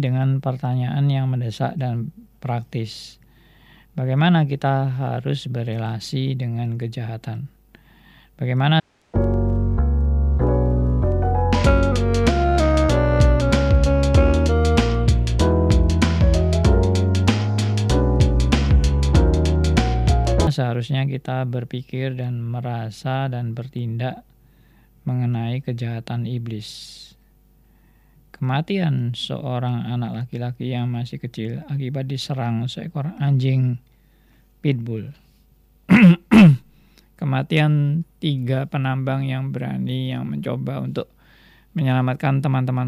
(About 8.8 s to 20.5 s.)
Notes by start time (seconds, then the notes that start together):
9.14 F#1 A#3 F4 F#4 G#4 C#5
9.78 C#2
10.39 B1 B3 D4 F#4 G#4 B4
10.48 C#5
11.02 F1 F#4 D5
11.22 A#4 F#5
11.35 B4 G#5
11.53 D5 B5, snare
11.64 F#1 F#3 A#3 C#4 F4 G#4 C#5, kick, closed hi-hat
11.83 closed hi-hat
11.92 B3, closed hi-hat
11.98 A#3
12.14 closed hi-hat
12.26 C#2 F4, snare, closed hi-hat
12.58 D#4, snare, closed hi-hat
12.77 closed hi-hat
12.88 B1 B3 D4 F#4 G#4 C#5, closed hi-hat
13.20 kick, closed hi-hat
13.40 C#4, closed hi-hat
13.51 C#2, snare, closed hi-hat
13.71 kick
13.84 C#4, closed hi-hat
14.03 closed hi-hat
14.14 D#2 A#3 C#4 D#4 F4 F#4 C#5, kick, closed hi-hat
14.34 closed hi-hat
14.46 A#3, closed hi-hat
14.65 closed hi-hat
14.77 A#1, snare, closed hi-hat
15.08 kick, closed hi-hat
15.27 closed hi-hat
15.39 E2 G#3 D#4 E4 F#4 B4, closed hi-hat
15.70 kick, closed hi-hat
15.90 closed hi-hat
16.02 E2, snare, closed hi-hat
16.21 E4 C#5, kick
16.34 F#4 D#5, closed hi-hat
16.53 G#4 E5, closed hi-hat
16.64 F#2 G#3 C#4 F4 F#4 A4, kick, closed hi-hat
16.73 A#4
16.83 closed hi-hat
16.95 closed hi-hat
17.15 closed hi-hat
17.27 G#2, snare, closed hi-hat
17.58 snare, closed hi-hat
17.77 closed hi-hat
17.89 B1 G#3 C#4 D4 F#4 B4, closed hi-hat
18.20 kick, closed hi-hat
18.40 closed hi-hat
18.52 C#2, snare, closed hi-hat
18.71 kick
18.84 closed hi-hat
19.03 closed hi-hat
19.13 D#2 F3 C#4 D#4 F4 A#4, kick, closed hi-hat
19.20 F#3
19.34 closed hi-hat
19.45 closed hi-hat
19.64 closed hi-hat
19.76 A#1 A#4 F#5, snare, closed hi-hat
20.07 G#4 F5, kick, closed hi-hat
20.27 F4 C#5, closed hi-hat
20.37 E2 F#3 B3 D#4 E4 G#4, closed hi-hat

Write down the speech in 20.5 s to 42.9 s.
seharusnya kita berpikir dan merasa dan bertindak mengenai kejahatan iblis? Kematian seorang anak laki-laki yang masih kecil akibat diserang seekor anjing pitbull. Kematian tiga penambang yang berani yang mencoba untuk menyelamatkan teman-teman